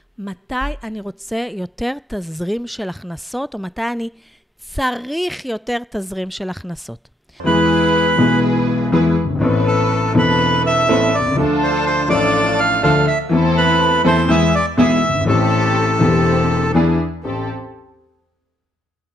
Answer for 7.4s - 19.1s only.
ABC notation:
X:1
M:4/4
L:1/16
Q:1/4=123
K:Am
V:1 name="Bandoneon"
B8 z8 | z2 A4 B4 e4 d2 | z2 c2 c2 d4 f2 f2 e2 | z2 B4 c2 e2 d2 e4 |
A12 z4 | z16 |]
V:2 name="String section"
[E^GB]6 [EGB]6 [EGB]2 z2 | [AB]6 [AB]6 [CAB]2 z2 | [DFA]6 [DFA]6 [DFA]2 z2 | [E,CEA]6 [E,CEA]2 [B,E^G]2 z2 [B,EG]2 z2 |
[CGA]6 [CGA]6 [DE^G]2 z2 | [CGA]2 z12 z2 |]
V:3 name="Grand piano" clef=bass
[E,,E,^G,B,^G]6 [B,,,B,,E,G,B,G]6 [E,,E,G,B,G]2 z/2 ^F,,,/2 =G,,,/2 ^G,,,/2 | [A,,,A,,E,B,CA]6 [E,,,E,,E,B,CA]6 [A,,,A,,E,B,CA]2 z/2 B,,,/2 C,,/2 ^C,,/2 | [D,,D,F,A,DA]6 [A,,,A,,F,A,DA]6 [D,,D,F,A,DA]2 z2 | [E,,E,A,CA]6 [E,,E,A,CA]2 [E,,E,^G,B,^G]2 z2 [B,,,B,,E,G,B,G]2 z/2 ^F,,,/2 =G,,,/2 ^G,,,/2 |
[A,,,A,,E,A,CG]6 [E,,,E,,E,A,CG]6 [E,,E,B,D^G]2 z2 | [A,,,CGA]2 z12 z2 |]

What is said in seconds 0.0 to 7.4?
מתי אני רוצה יותר תזרים של הכנסות, או מתי אני צריך יותר תזרים של הכנסות.